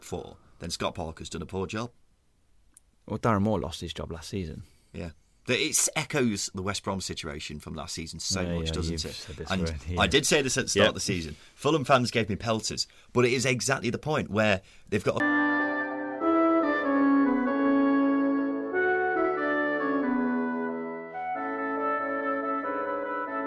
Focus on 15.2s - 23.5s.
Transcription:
Already playing: bassoon B2, french horn D4, flute D5, oboe D5
15.28 clarinet F5
15.38 clarinet G5
15.49 clarinet F5
15.58 bassoon C3, clarinet G5
15.70 clarinet E5
15.81 clarinet G5
15.91 clarinet E5
16.02 clarinet G5
16.11 clarinet E5
16.20 bassoon G#2, french horn E4, clarinet G#4, oboe E5, flute E5
16.33 clarinet B4
16.43 clarinet G#4
16.53 clarinet B4
16.61 french horn D4, clarinet G#4, flute D5, oboe D5
16.74 clarinet B4
16.82 french horn C#4, clarinet G#4, flute C#5, oboe C#5
16.95 clarinet B4
17.05 clarinet G#4
17.16 clarinet B4
17.24 french horn B3, clarinet G#4, flute B4, oboe B4
17.36 clarinet B4
17.45 bassoon A2, french horn C#4, flute C#5, oboe C#5, clarinet C#5
17.58 clarinet A4
17.69 clarinet C#5
17.79 clarinet A4
17.89 clarinet C#5
17.99 clarinet A4
18.09 clarinet C#5
18.19 clarinet A4
18.30 clarinet C#5
18.39 clarinet A4
18.51 clarinet C#5
18.61 clarinet A4
18.72 bassoon D2, french horn F#4, clarinet A4, flute F#5, oboe F#5
19.15 french horn E4, oboe E5, flute E5
19.37 french horn D4, clarinet A4, oboe D5, flute D5
19.80 french horn C#4, oboe C#5, flute C#5
20.02 bassoon E2, french horn B3, clarinet G#4, flute B4, oboe B4
20.68 clarinet E5
21.14 clarinet F#5
21.35 bassoon A2, french horn C#4, oboe A4, clarinet E5, flute E6
21.55 french horn C#4, oboe A4, flute E6
21.77 french horn C#4, oboe A4, clarinet D5, flute E6
21.98 bassoon A2, french horn C#4, oboe A4, clarinet C#5, flute E6
22.20 french horn C#4, oboe A4, flute E6
22.42 french horn C#4, oboe A4, clarinet E5, flute E6
22.63 bassoon G#2, french horn D4, oboe B4, clarinet C#5, flute E6
22.84 french horn D4, oboe B4, flute E6
23.05 french horn D4, oboe B4, clarinet B4, flute E6
23.26 bassoon A2, french horn C#4, oboe A4, clarinet E5, flute E6

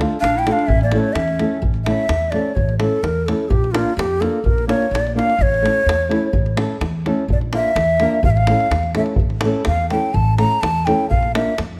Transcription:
0.00 nylon-string guitar A3 D4 F4 A4, davul high
0.20 upright bass A#1, clarinet D4, ney F5, davul high
0.36 clarinet E4, ney G5
0.46 nylon-string guitar A3 D4 F4 A4, davul high
0.52 clarinet D4, ney F5
0.59 davul high
0.67 upright bass A1, clarinet C#4, ney E5, davul low
0.81 clarinet A#3, ney D5, davul high
0.92 nylon-string guitar A3 C#4 E4 A4, davul high
0.98 clarinet A3, ney C#5
1.04 davul high
1.13 upright bass E2, clarinet C#4, ney E5, davul high
1.28 davul high
1.39 nylon-string guitar A3 C#4 E4 A4, davul high
1.62 upright bass A1, davul low
1.74 davul high
1.85 nylon-string guitar A3 C#4 E4, ney E5, davul high
1.89 nylon-string guitar A4
2.09 upright bass E2, davul high
2.31 nylon-string guitar A3 C#4 E4, ney D5, davul high
2.35 nylon-string guitar A4
2.55 upright bass A1, ney C#5, davul low
2.69 davul high
2.79 nylon-string guitar A3 C#4 E4 A4, ney A4, davul high
3.03 upright bass E2, ney A#4, davul high
3.26 nylon-string guitar A3 C#4 E4 A4, ney A4, davul high
3.49 upright bass A#1, ney G4, davul low
3.64 davul high
3.72 nylon-string guitar A#3 D4 F4 A#4, ney F4, davul high
3.97 upright bass F2, ney G4, davul high
4.21 nylon-string guitar A#3 D4 F4 A#4, ney A4, davul high
4.44 upright bass A#1, ney A#4, davul low
4.58 davul high
4.67 nylon-string guitar A#3 D4 F4 A#4, ney C#5, davul high
4.82 davul high
4.91 upright bass A#1, ney D5
4.95 davul high
5.07 davul high
5.15 nylon-string guitar A#3 D4 F4 A#4, ney F5, davul high
5.30 davul high
5.38 upright bass A1, ney C#5, davul low
5.54 davul high
5.62 nylon-string guitar A3 C#4 E4 A4, davul high
5.86 upright bass E2, davul high
6.09 nylon-string guitar A3 C#4 E4 A4, davul high
6.33 upright bass A1, davul low
6.46 davul high
6.57 nylon-string guitar A3 C#4 E4 A4, davul high
6.81 upright bass E2, davul high
7.06 nylon-string guitar A3 C#4 E4 A4, davul high
7.28 upright bass A#1, davul low
7.32 ney D5
7.41 davul high
7.52 nylon-string guitar A#3 D4 F4 A#4, ney E5, davul high
7.76 upright bass E2, davul high
8.00 nylon-string guitar A#3 D4 F4 A#4, davul high
8.23 upright bass A1, ney F5, davul low
8.30 ney E5
8.37 ney F5, davul high
8.47 nylon-string guitar A3 C#4 E4 A4, davul high
8.60 davul high
8.71 upright bass E2, davul high
8.83 davul high
8.95 nylon-string guitar A3 C#4 E4 A4, ney E5, davul high
9.06 davul high
9.16 upright bass A1, davul low
9.30 davul high
9.41 nylon-string guitar A3 C#4, davul high
9.45 nylon-string guitar E4 A4
9.65 upright bass E2, ney F5, davul high
9.90 nylon-string guitar A3 C#4 E4 A4, ney G5, davul high
10.14 upright bass A1, ney A5, davul low
10.38 nylon-string guitar A3 C#4 E4 A4, ney A#5, davul high
10.61 upright bass E2, ney A5, davul high
10.86 nylon-string guitar A3 C#4 E4 A4, ney G5, davul high
11.10 upright bass A#1, ney F5, davul low
11.23 davul high
11.35 nylon-string guitar A#3 D4 F4 A#4, ney E5, davul high
11.58 upright bass F2, davul high

